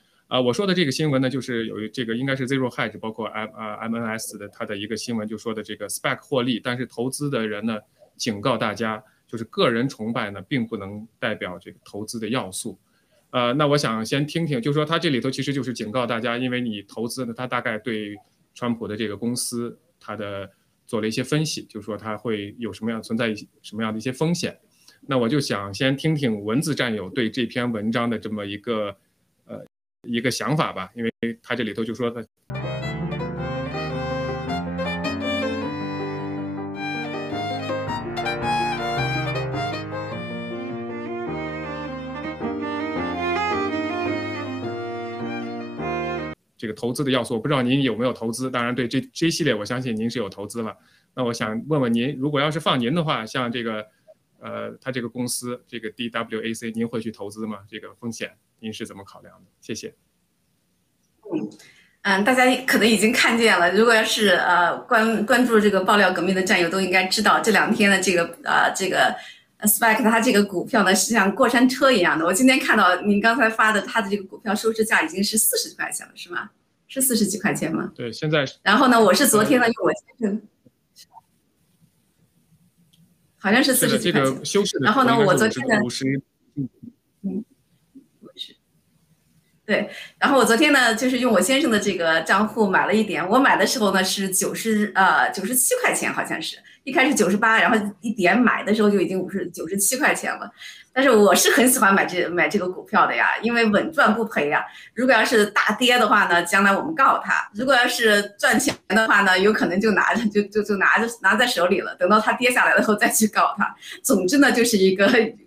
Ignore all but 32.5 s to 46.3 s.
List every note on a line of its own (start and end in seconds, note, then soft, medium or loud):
32.50 32.80 C2 soft
32.50 32.66 D3 medium
32.50 32.74 G3 soft
32.55 32.58 D5 medium
32.63 32.82 D#3 soft
32.63 32.80 D#4 soft
32.63 32.80 C5 soft
32.63 32.81 D#5 medium
32.82 33.36 D2 soft
32.82 33.12 E3 medium
32.82 32.90 E5 medium
33.01 33.30 F3 soft
33.10 33.21 D3 medium
33.10 33.15 D5 medium
33.19 33.36 B2 medium
33.19 33.36 F4 soft
33.19 33.27 B4 medium
33.19 33.36 B4 soft
33.37 33.91 D#2 soft
33.37 33.67 C3 medium
33.37 33.67 C5 medium
33.56 33.85 C4 soft
33.66 33.76 D3 medium
33.66 33.73 D5 medium
33.74 33.92 D#3 medium
33.74 34.03 G4 soft
33.74 33.92 D#5 medium
33.92 34.46 D#2 soft
33.92 34.46 C3 medium
33.92 34.47 C5 medium
34.11 34.40 C4 soft
34.29 34.47 G4 soft
34.47 35.02 F2 medium
34.47 35.05 F3 medium
34.47 34.57 F5 medium
34.66 34.96 C4 soft
34.78 34.85 C5 medium
34.85 35.02 G#4 soft
34.85 35.02 D5 medium
34.85 34.93 D5 medium
35.04 35.59 F#2 medium
35.04 35.63 A3 medium
35.04 35.12 D#5 medium
35.22 35.54 C4 soft
35.22 35.43 D5 medium
35.42 35.59 A4 soft
35.42 35.63 C5 medium
35.42 35.59 C5 soft
35.61 36.17 G2 soft
35.61 36.57 D3 medium
35.61 36.57 B4 medium
35.81 36.11 G3 soft
36.00 36.30 G4 soft
36.19 36.74 G2 soft
36.38 36.68 G3 soft
36.57 36.76 G4 soft
36.76 37.31 G2 soft
36.76 37.34 D3 soft
36.76 37.06 G5 medium
36.95 37.25 A#3 soft
37.05 37.15 D5 medium
37.14 37.30 G4 soft
37.14 37.31 D5 soft
37.14 37.31 D#5 medium
37.32 37.86 G#2 medium
37.32 37.89 D#3 soft
37.32 37.59 F5 medium
37.50 37.80 C4 soft
37.61 37.70 D#5 medium
37.69 37.86 D#4 soft
37.69 37.87 C5 medium
37.69 37.86 C5 soft
37.87 38.40 A#1 medium
37.87 38.98 D3 medium
37.87 37.96 A#5 medium
38.05 38.35 F4 soft
38.17 38.20 F5 medium
38.23 38.40 A#4 soft
38.23 38.40 D5 medium
38.23 38.32 G5 medium
38.41 38.96 A#1 medium
38.41 38.73 G#5 medium
38.59 38.90 F4 soft
38.72 38.79 G5 medium
38.79 38.96 A#4 soft
38.79 38.96 D5 medium
38.79 38.99 F5 medium
38.97 39.52 C2 medium
38.97 39.50 D#3 medium
38.97 39.26 G5 medium
39.16 39.46 D#4 soft
39.26 39.30 D5 medium
39.34 39.52 G4 soft
39.34 39.52 C5 soft
39.34 39.43 D#5 medium
39.53 40.10 G#2 medium
39.53 40.13 D#3 soft
39.53 39.72 F5 medium
39.72 40.04 D#4 soft
39.72 39.80 D#5 medium
39.92 40.10 G#4 soft
39.92 40.10 C5 soft
39.92 40.13 C5 medium
40.11 40.69 A#2 soft
40.11 40.51 F3 soft
40.11 40.71 D5 medium
40.30 40.62 A#3 soft
40.50 40.71 C4 soft
40.50 40.82 F4 soft
40.69 41.27 A#2 soft
40.69 40.91 A#3 soft
40.89 41.21 A#3 soft
40.89 41.09 D4 soft
41.08 41.27 F4 medium
41.08 41.29 F4 soft
41.27 42.37 D#2 soft
41.27 42.37 A#3 soft
41.27 42.37 D#4 soft
41.27 41.68 D#4 medium
41.27 42.38 G4 soft
41.27 42.42 C5 soft
41.66 41.87 D4 medium
41.85 42.13 C4 medium
42.14 42.18 D4 medium
42.23 42.31 D#4 medium
42.40 42.95 G2 soft
42.40 42.95 A#3 soft
42.40 42.50 A#3 medium
42.40 42.95 D#4 soft
42.40 42.95 G4 soft
42.40 42.98 A#4 soft
42.61 42.82 D4 medium
42.80 43.00 D#4 medium
42.95 43.49 F2 soft
42.95 43.50 C4 soft
42.95 43.16 D4 medium
42.95 43.50 F4 soft
42.95 43.50 G#4 soft
42.95 43.51 F5 medium
43.16 43.37 F4 medium
43.36 43.54 G#4 medium
43.50 44.05 G2 soft
43.50 44.05 A#3 soft
43.50 44.04 D#4 soft
43.50 44.05 G4 soft
43.50 43.70 G4 medium
43.50 44.65 D#5 medium
43.71 43.91 D#4 medium
43.89 44.09 F4 medium
44.05 44.61 G#2 soft
44.05 44.61 C4 soft
44.05 44.61 D#4 soft
44.05 44.38 D#4 medium
44.05 44.62 F4 soft
44.36 44.44 D4 medium
44.45 44.53 C4 medium
44.62 45.18 A#2 soft
44.62 45.19 A#3 soft
44.62 45.58 A#3 medium
44.62 45.19 D#4 soft
44.62 45.19 F4 soft
44.62 45.17 F5 soft
45.19 45.77 A#2 soft
45.19 45.77 A#3 soft
45.19 45.77 D4 soft
45.19 45.77 F4 soft
45.19 45.43 G5 medium
45.42 45.62 F5 soft
45.60 45.79 D#5 soft
45.78 46.33 D#2 soft
45.78 46.34 A#3 soft
45.78 46.34 D#4 soft
45.78 46.20 F4 medium
45.78 46.34 G4 soft
45.78 46.34 C5 soft
46.18 46.34 D#4 medium